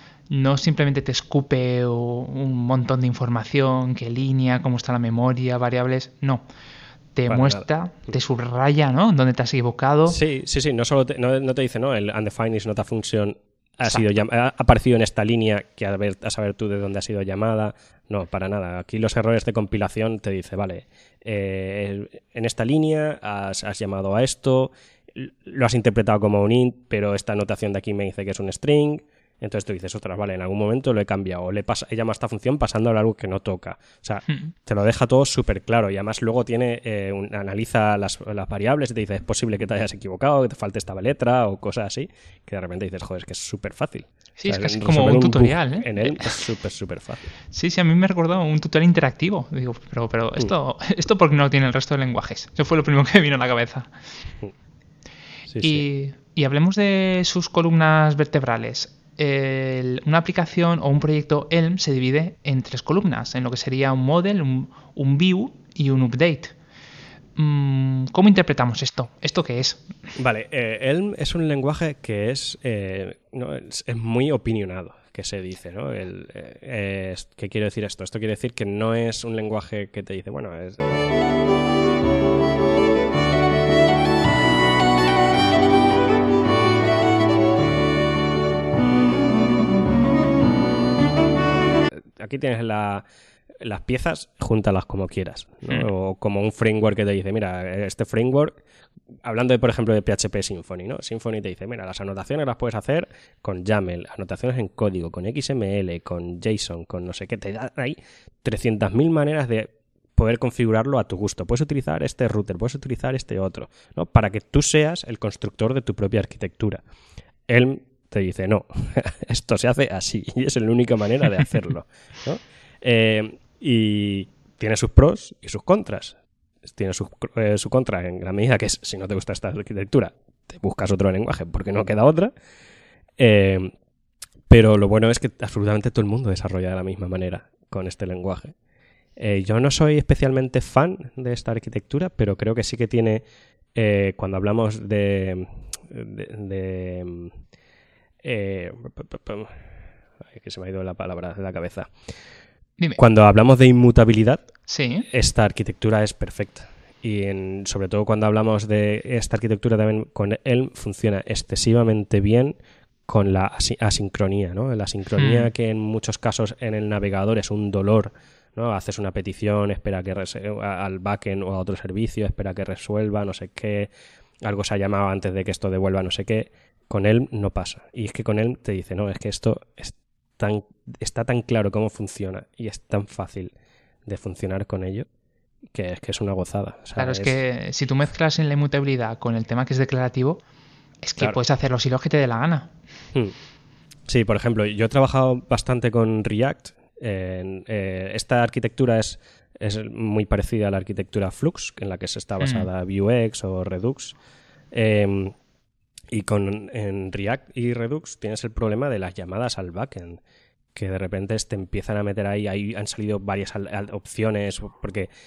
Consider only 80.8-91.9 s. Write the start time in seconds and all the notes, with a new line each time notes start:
Already playing: A3 F#4 A4 B4
80.91 D2 D5
81.10 B3 E4 G4 E5
81.21 F#5
81.28 B3 E4 G4 E5
81.47 B3 E4 G4 D5
81.65 B3 E4 G4
81.84 B3 E4 F#4 G4
82.02 C#2 E4 C#5
82.21 A3 E4 G4
82.40 A3 E4 G4 E5
82.58 A3 E4 G4 A4 C#5
82.77 A3 E4 G4 D5
82.87 C#5
82.95 A3 E4 G4 B4
83.13 D2 F#4 D5
83.32 A3 D4 F#4 E5
83.42 F#5
83.50 A3 D4 F#4 E5
83.68 A3 D4 E4 F#4 E5
83.87 A3 D4 F#4 F#5
83.97 G5
84.05 A3 D4 F#4 A5
84.24 B1 D4 B5
84.42 B3 D4 E4 F#4
84.61 B3 D4 F#4
84.80 B3 D4 F#4 F#5
84.98 B3 D4 F#4 A5
85.08 G5
85.16 B3 D4 F#4 F#5
85.35 G2 G4 G5
85.52 B3 E4 G4 E5
85.62 F#5
85.71 B3 E4 G4 G5
85.90 B3 E4 G4 B4
86.09 B3 E4 G4 A4
86.27 B3 E4 G4
86.45 A2 F#4 D5
86.64 A3 D4 F#4
86.82 A3 D4 F#4 E5
87.01 A2 E4 F#5
87.19 A3 E4 G4 E5
87.29 D5
87.38 A3 E4 G4 C#5
87.58 D2 F#4 D5
87.77 A3 D4 F#4
87.96 A3 D4 F#4
88.15 A3 D4 F#4
88.35 A3 D4 F#4
88.54 A3 D4 F#4
88.72 B1 B3 D5
88.91 B3 D4 F#4
89.10 B3 C#4 D4 F#4
89.29 A3 B3 D4 F#4
89.48 B3 D4 F#4
89.58 A3
89.67 G3 B3 D4 F#4
89.85 C#2 A#3 C#5
90.04 C#4 E4
90.15 D#4
90.23 C#4 E4
90.41 B1 B3 D5
90.61 B3 D4 F#4
90.80 B3 D4 F#4
90.98 D2 D4
91.17 A3 D4 E4 F#4
91.36 A3 D4 F#4
91.54 A3 D4 F#4 D5
91.73 A3 D4 E4 F#4
91.83 D4